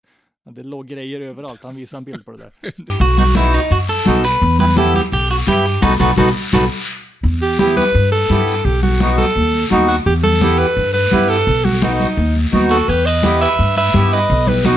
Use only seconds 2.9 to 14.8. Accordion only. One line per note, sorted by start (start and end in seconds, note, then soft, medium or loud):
3.17 3.24 B3 medium
3.17 3.24 D#4 medium
3.17 3.24 F#4 medium
3.35 3.60 B3 medium
3.35 3.60 D#4 medium
3.35 3.60 F#4 medium
4.06 4.24 B3 medium
4.06 4.25 D#4 medium
4.06 4.25 F#4 medium
4.59 4.65 B3 medium
4.59 4.65 E4 medium
4.59 4.65 G4 medium
4.76 5.01 B3 medium
4.76 5.01 E4 medium
4.76 5.01 G4 medium
5.47 5.66 B3 medium
5.47 5.66 E4 medium
5.47 5.66 G4 medium
5.82 5.93 B3 medium
5.82 5.93 D#4 medium
5.82 5.94 F#4 medium
6.00 6.11 B3 medium
6.00 6.11 D#4 medium
6.00 6.11 F#4 medium
6.17 6.29 B3 loud
6.17 6.29 D#4 medium
6.17 6.29 F#4 medium
6.53 6.65 B3 medium
6.53 6.65 D#4 medium
6.53 6.65 F#4 medium
7.59 7.84 B3 medium
7.59 7.84 E4 medium
7.59 7.84 G4 medium
8.30 8.54 B3 medium
8.30 8.55 E4 medium
8.30 8.55 G4 medium
9.01 9.25 B3 medium
9.01 9.25 D#4 medium
9.01 9.26 F#4 medium
9.71 9.96 B3 medium
9.71 9.96 D#4 medium
9.71 9.96 F#4 medium
10.41 10.66 B3 medium
10.41 10.66 E4 medium
10.41 10.67 G4 medium
11.12 11.37 B3 medium
11.12 11.37 E4 medium
11.12 11.37 G4 medium
11.82 12.07 B3 medium
11.82 12.07 D#4 medium
11.82 12.08 F#4 medium
12.52 12.77 B3 medium
12.52 12.77 D#4 medium
12.52 12.78 F#4 medium
13.23 13.48 B3 medium
13.23 13.48 E4 medium
13.23 13.49 G4 medium
13.94 14.19 B3 medium
13.94 14.19 E4 medium
13.94 14.19 G4 medium
14.65 14.77 B3 medium
14.65 14.77 D#4 medium
14.65 14.77 F#4 medium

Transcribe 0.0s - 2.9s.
Ja, Det låg grejer överallt. Han visade en bild på det där.